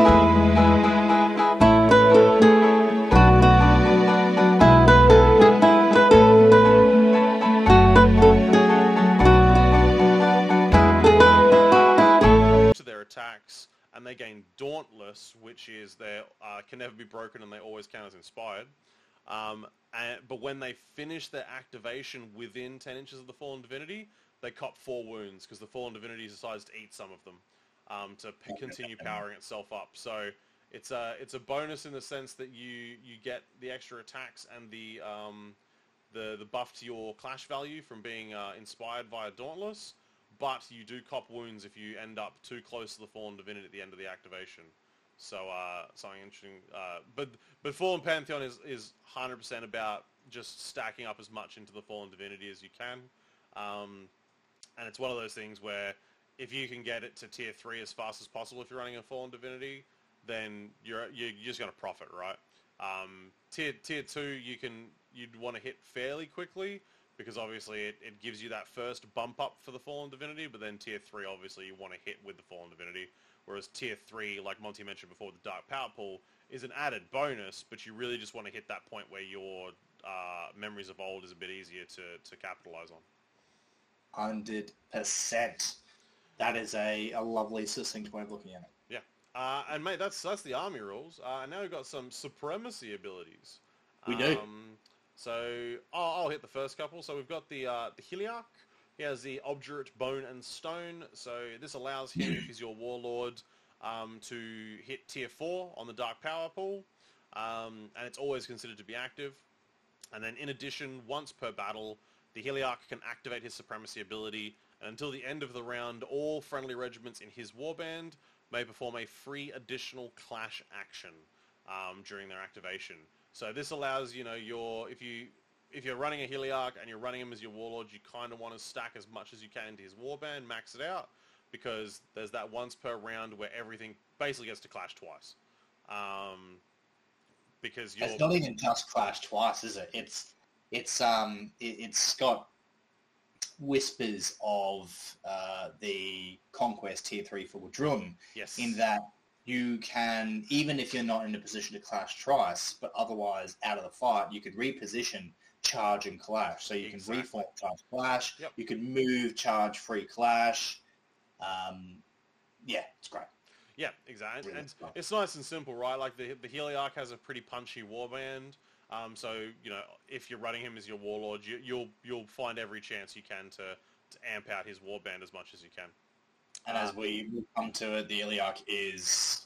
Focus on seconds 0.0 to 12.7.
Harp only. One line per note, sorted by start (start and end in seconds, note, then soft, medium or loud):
0.00 0.14 A3 medium
0.00 1.42 D#4 medium
0.08 0.33 G#3 medium
0.34 0.57 G#3 medium
0.58 0.84 G#3 medium
0.85 1.65 G#3 medium
1.36 2.11 E4 medium
1.60 2.38 A3 medium
1.87 3.67 C#4 medium
2.11 2.62 E4 medium
2.39 2.89 A3 medium
2.62 5.11 E4 medium
2.90 4.67 A3 medium
3.12 3.88 F#3 medium
3.39 4.88 B3 medium
3.61 4.11 D4 medium
3.89 4.38 F#3 medium
4.11 6.70 D4 medium
4.39 4.67 F#3 medium
4.61 5.36 G#3 medium
4.88 6.39 B3 medium
5.12 5.61 E4 medium
5.38 5.88 G#3 medium
5.61 8.23 E4 medium
5.89 6.18 G#3 medium
6.12 6.92 A3 medium
6.39 9.49 B3 medium
6.64 7.16 C#4 medium
6.92 7.44 A3 medium
7.16 8.19 C#4 medium
7.45 7.96 A3 medium
7.69 8.46 F#3 medium
7.96 10.79 A3 medium
8.20 8.70 C#4 medium
8.47 8.97 F#3 medium
8.70 9.78 C#4 medium
8.98 9.21 F#3 medium
9.22 9.98 F#3 medium
9.49 11.00 B3 medium
9.72 10.22 D4 medium
9.99 10.48 F#3 medium
10.22 12.57 D4 medium
10.49 10.78 F#3 medium
10.73 11.49 G#3 medium
11.00 12.72 B3 medium
11.23 11.74 E4 medium
11.51 12.00 G#3 medium
11.74 12.72 E4 medium
12.01 12.29 G#3 medium
12.24 12.72 A3 medium
12.51 12.72 C#4 medium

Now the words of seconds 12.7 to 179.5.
to their attacks, and they gain Dauntless, which is they uh, can never be broken and they always count as inspired. Um, and, but when they finish their activation within 10 inches of the Fallen Divinity, they cop 4 wounds because the Fallen Divinity decides to eat some of them um, to p- continue powering itself up. So it's a it's a bonus in the sense that you you get the extra attacks and the um, the the buff to your clash value from being uh, inspired via Dauntless, but you do cop wounds if you end up too close to the Fallen Divinity at the end of the activation. So uh, something interesting. Uh, but but Fallen Pantheon is is 100% about just stacking up as much into the Fallen Divinity as you can. Um, and it's one of those things where if you can get it to tier three as fast as possible if you're running a fallen divinity, then you're you're just going to profit, right? Um, tier tier two, you can you'd want to hit fairly quickly because obviously it, it gives you that first bump up for the fallen divinity, but then tier three, obviously you want to hit with the fallen divinity, whereas tier three, like Monty mentioned before, the dark power pool is an added bonus, but you really just want to hit that point where your uh, memories of old is a bit easier to, to capitalize on. Hundred percent. That is a, a lovely succinct way of looking at it. Uh, and mate, that's that's the army rules. Uh, and now we've got some supremacy abilities. We do. Um, so I'll, I'll hit the first couple. So we've got the uh, the Heliarch. He has the Obdurate Bone and Stone. So this allows him, if he's your warlord, um, to hit tier four on the Dark Power pool, um, and it's always considered to be active. And then in addition, once per battle, the Heliarch can activate his supremacy ability, and until the end of the round, all friendly regiments in his warband may perform a free additional clash action um, during their activation. So this allows, you know, your if you if you're running a Heliarch and you're running him as your warlord, you kind of want to stack as much as you can into his warband, max it out. because there's that once per round where everything basically gets to clash twice. Um, because you're It's not even just Clash twice, is it? It's it's um it, it's got whispers of uh, the Conquest Tier Three for Drum. yes in that you can, even if you're not in a position to clash twice, but otherwise out of the fight, you could reposition charge and clash. So you can Exactly. reform charge clash. Yep. You can move charge free clash. Um, yeah, it's great. Yeah, exactly. Really And it's nice and simple, right? Like the the Heliarch has a pretty punchy warband. Um, so you know, if you're running him as your warlord, you, you'll you'll find every chance you can to, to amp out his warband as much as you can. And as Um, we we come to it, the Iliarch is